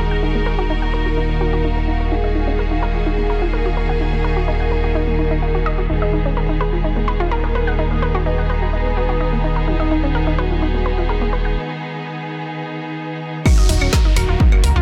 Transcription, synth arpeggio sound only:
0.11 0.18 F#5 medium
0.23 0.30 D#4 medium
0.35 0.46 A#3 medium
0.46 0.54 A#4 loud
0.59 0.66 F#4 loud
0.70 0.81 D#4 loud
0.82 0.89 F#5 medium
0.94 1.01 A#4 loud
1.06 1.10 F#4 medium
1.17 1.25 D#4 medium
1.29 1.40 A#3 medium
1.41 1.49 F#4 loud
1.53 1.60 F#4 loud
1.65 1.72 D#4 loud
1.77 1.81 A#3 medium
1.88 1.93 D#4 medium
2.00 2.07 A#4 medium
2.12 2.23 D#4 medium
2.24 2.31 D#5 medium
2.35 2.43 D#4 medium
2.47 2.58 C#4 medium
2.59 2.70 A#4 loud
2.71 2.75 D#4 medium
2.83 2.90 A#4 loud
2.95 3.02 F4 medium
3.06 3.11 D#4 medium
3.18 3.29 A#3 medium
3.30 3.37 A#4 loud
3.42 3.49 F4 loud
3.53 3.65 A#4 loud
3.66 3.73 F#4 loud
3.77 3.85 A#4 loud
3.89 3.96 F#5 medium
4.01 4.08 D#4 medium
4.13 4.24 A#3 medium
4.24 4.32 A#4 loud
4.37 4.44 F#4 loud
4.48 4.59 D#4 loud
4.60 4.67 F#5 medium
4.72 4.79 A#4 loud
4.84 4.88 F#4 medium
4.95 5.03 D#4 medium
5.07 5.18 A#3 medium
5.19 5.23 D#4 medium
5.31 5.38 D#4 medium
5.42 5.54 F4 medium
5.55 5.62 F#4 medium
5.66 5.71 D#5 loud
5.78 5.83 F#4 medium
5.90 6.01 D#4 medium
6.02 6.09 D#5 medium
6.13 6.21 D#4 medium
6.26 6.36 C#4 medium
6.37 6.48 A#4 loud
6.49 6.53 D#4 medium
6.61 6.68 B4 loud
6.73 6.80 F4 medium
6.84 6.89 D#4 medium
6.96 7.07 A#3 medium
7.08 7.15 B4 loud
7.20 7.27 F4 loud
7.32 7.43 A#4 loud
7.44 7.54 A#3 loud
7.55 7.63 B4 loud
7.67 7.74 F#5 medium
7.79 7.86 D#4 medium
7.91 8.02 A#3 medium
8.02 8.10 B4 loud
8.15 8.22 F#4 loud
8.26 8.37 D#4 loud
8.38 8.45 F#5 medium
8.50 8.57 B4 loud
8.62 8.66 F#4 medium
8.73 8.81 D#4 medium
8.85 8.96 A#3 medium
8.97 9.04 F#4 loud
9.09 9.16 F#4 loud
9.21 9.28 D#4 loud
9.33 9.37 A#3 medium
9.44 9.49 D#4 medium
9.56 9.63 A#4 medium
9.68 9.79 D#4 medium
9.80 9.87 D#5 medium
9.91 9.99 D#4 medium
10.03 10.14 C#4 medium
10.15 10.26 A#4 loud
10.27 10.31 D#4 medium
10.39 10.46 B4 loud
10.51 10.58 F4 medium
10.62 10.67 D#4 medium
10.74 10.85 A#3 medium
10.86 10.93 B4 loud
10.98 11.05 F4 loud
11.09 11.21 A#4 loud
11.22 11.32 A#3 loud
11.33 11.41 B4 loud
11.45 11.52 F#5 medium
13.46 13.57 D#4 medium
13.58 13.65 D#5 medium
13.69 13.77 D#4 medium
13.81 13.92 C#4 medium
13.93 14.04 A#4 loud
14.05 14.09 D#4 medium
14.16 14.24 A#4 loud
14.29 14.36 F4 medium
14.40 14.45 D#4 medium
14.52 14.63 A#3 medium
14.64 14.71 A#4 loud
14.76 14.82 F4 loud

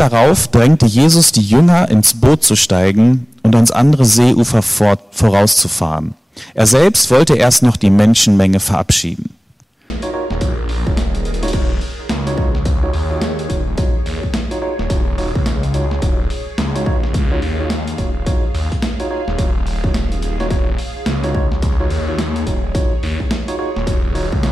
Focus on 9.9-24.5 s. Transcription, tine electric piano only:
10.03 10.09 D#4 loud
10.03 10.09 F4 medium
10.03 10.09 F#4 medium
10.03 10.09 C#5 loud
10.14 10.24 D#4 medium
10.14 10.24 F4 medium
10.14 10.24 F#4 medium
10.14 10.24 C#5 loud
10.42 10.52 D#4 medium
10.42 10.52 F4 medium
10.42 10.52 F#4 medium
10.42 10.52 C#5 medium
10.87 10.97 D#4 medium
10.87 10.97 F4 medium
10.87 10.97 F#4 medium
10.87 10.97 C#5 medium
11.43 11.49 D#4 loud
11.43 11.49 F4 medium
11.43 11.49 F#4 medium
11.43 11.49 C#5 loud
11.54 11.70 D#4 medium
11.54 11.70 F4 medium
11.54 11.70 F#4 medium
11.54 11.70 C#5 medium
12.27 12.36 D#4 medium
12.27 12.36 F4 medium
12.27 12.36 F#4 medium
12.27 12.36 C#5 loud
12.38 12.48 D#4 medium
12.38 12.48 F4 medium
12.38 12.48 F#4 medium
12.38 12.48 C#5 loud
12.83 12.89 D#4 medium
12.83 12.89 F4 medium
12.83 12.89 F#4 medium
12.83 12.89 C#5 loud
13.11 13.21 D#4 medium
13.11 13.21 F4 medium
13.11 13.21 F#4 medium
13.11 13.21 C#5 medium
13.49 13.60 D#4 medium
13.49 13.60 F4 medium
13.49 13.60 F#4 medium
13.49 13.60 C#5 medium
13.78 13.95 D#4 medium
13.78 13.95 F4 medium
13.78 13.95 F#4 medium
13.78 13.95 C#5 loud
14.51 14.58 D#4 loud
14.51 14.58 F4 medium
14.51 14.58 F#4 medium
14.51 14.58 C#5 loud
14.62 14.72 D#4 medium
14.62 14.72 F4 medium
14.62 14.72 F#4 medium
14.62 14.72 C#5 loud
14.90 15.00 D#4 medium
14.90 15.00 F4 medium
14.90 15.00 F#4 medium
14.90 15.00 C#5 medium
15.18 15.29 D#4 medium
15.18 15.29 F4 medium
15.18 15.29 F#4 medium
15.18 15.29 C#5 loud
15.74 15.85 D#4 medium
15.74 15.85 F4 medium
15.74 15.85 F#4 medium
15.74 15.85 C#5 medium
16.02 16.19 D#4 medium
16.02 16.19 F4 medium
16.02 16.19 F#4 medium
16.02 16.19 C#5 medium
16.75 16.84 D#4 loud
16.75 16.85 F4 medium
16.75 16.84 F#4 medium
16.75 16.85 C#5 loud
16.86 16.97 D#4 medium
16.86 16.97 F4 medium
16.86 16.97 F#4 medium
16.86 16.97 C#5 loud
17.32 17.38 D#4 medium
17.32 17.38 F4 medium
17.32 17.38 F#4 medium
17.32 17.38 C#5 loud
17.60 17.70 D#4 medium
17.60 17.70 F4 medium
17.60 17.70 F#4 medium
17.60 17.70 C#5 medium
17.98 18.09 D#4 medium
17.98 18.09 F4 medium
17.98 18.09 F#4 medium
17.98 18.09 C#5 medium
18.26 18.43 D#4 medium
18.26 18.43 F4 medium
18.26 18.43 F#4 medium
18.26 18.43 C#5 loud
19.00 19.06 D#4 loud
19.00 19.06 F4 medium
19.00 19.06 F#4 medium
19.00 19.06 C#5 loud
19.11 19.21 D#4 medium
19.11 19.21 F4 medium
19.11 19.21 F#4 medium
19.11 19.21 C#5 loud
19.38 19.49 D#4 medium
19.38 19.49 F4 medium
19.38 19.49 F#4 medium
19.38 19.49 C#5 medium
19.84 19.94 D#4 medium
19.84 19.94 F4 medium
19.84 19.94 F#4 medium
19.84 19.94 C#5 medium
20.40 20.47 D#4 loud
20.40 20.47 F4 medium
20.40 20.47 F#4 medium
20.40 20.47 C#5 loud
20.51 20.68 D#4 medium
20.51 20.68 F4 medium
20.51 20.68 F#4 medium
20.51 20.68 C#5 medium
21.24 21.33 D#4 medium
21.24 21.33 F4 medium
21.24 21.33 F#4 medium
21.24 21.33 C#5 loud
21.35 21.45 D#4 medium
21.35 21.45 F4 medium
21.35 21.45 F#4 medium
21.35 21.45 C#5 loud
21.80 21.87 D#4 medium
21.80 21.87 F4 medium
21.80 21.87 F#4 medium
21.80 21.87 C#5 loud
22.08 22.19 D#4 medium
22.08 22.19 F4 medium
22.08 22.19 F#4 medium
22.08 22.19 C#5 medium
22.47 22.57 D#4 medium
22.47 22.57 F4 medium
22.47 22.57 F#4 medium
22.47 22.57 C#5 medium
22.75 22.92 D#4 medium
22.75 22.92 F4 medium
22.75 22.92 F#4 medium
22.75 22.92 C#5 loud
23.48 23.55 D#4 loud
23.48 23.55 F4 medium
23.48 23.55 F#4 medium
23.48 23.55 C#5 loud
23.59 23.70 D#4 medium
23.59 23.70 F4 medium
23.59 23.69 F#4 medium
23.59 23.69 C#5 loud
23.87 23.97 D#4 medium
23.87 23.98 F4 medium
23.87 23.97 F#4 medium
23.87 23.97 C#5 loud
24.15 24.26 D#4 medium
24.15 24.25 F4 medium
24.15 24.26 F#4 medium
24.15 24.25 C#5 loud

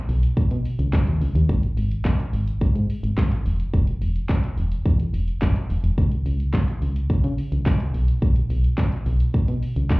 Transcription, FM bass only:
0.09 0.26 B1 loud
0.37 0.43 B2 soft
0.51 0.60 B2 loud
0.79 0.88 C#2 medium
1.07 1.16 D#2 loud
1.21 1.30 C#2 medium
1.35 1.44 D#2 loud
1.49 1.67 G#1 loud
1.77 1.95 G#1 loud
2.33 2.51 G#1 loud
2.61 2.67 G#2 soft
2.75 2.84 G#2 medium
3.03 3.12 G#1 medium
3.18 3.35 G#1 loud
3.46 3.63 E1 loud
3.74 3.91 E1 loud
4.02 4.19 E1 medium
4.58 4.75 E1 medium
4.86 5.03 E2 loud
5.14 5.31 E1 medium
5.42 5.51 F#1 medium
5.70 5.78 E1 medium
5.84 5.92 E1 medium
5.98 6.15 C#2 loud
6.26 6.43 C#2 loud
6.82 6.99 C#2 medium
7.10 7.15 C#3 soft
7.24 7.33 C#3 loud
7.52 7.61 C#2 medium
7.66 7.84 C#2 loud
7.94 8.11 B1 loud
8.22 8.39 B1 loud
8.50 8.68 B1 loud
9.06 9.24 B1 medium
9.34 9.40 B2 medium
9.48 9.57 B2 loud
9.76 9.85 C#2 medium

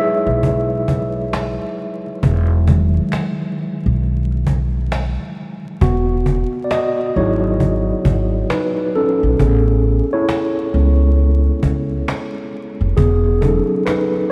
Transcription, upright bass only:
0.27 1.57 B1 medium
2.23 2.98 E1 loud
3.86 5.16 B1 medium
5.81 6.42 E1 loud
7.16 7.91 G#1 medium
8.05 8.42 G#1 medium
9.23 9.37 A#1 medium
9.40 10.00 A1 medium
10.74 11.48 C#2 medium
11.63 12.00 C#2 medium
12.81 12.95 F1 medium
12.98 13.58 E1 loud

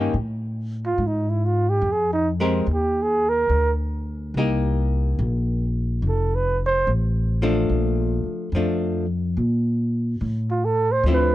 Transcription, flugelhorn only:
0.86 1.09 F4 medium
1.07 1.31 D#4 medium
1.30 1.47 E4 medium
1.45 1.71 F4 medium
1.69 1.94 G4 medium
1.92 2.12 G#4 medium
2.13 2.30 D#4 medium
2.74 3.04 G4 medium
3.03 3.31 G#4 medium
3.29 3.73 A#4 loud
6.08 6.37 A4 medium
6.35 6.61 B4 medium
6.66 6.92 C5 medium
10.51 10.67 F4 medium
10.65 10.94 A4 medium
10.92 11.06 C5 loud
11.13 11.35 B4 medium

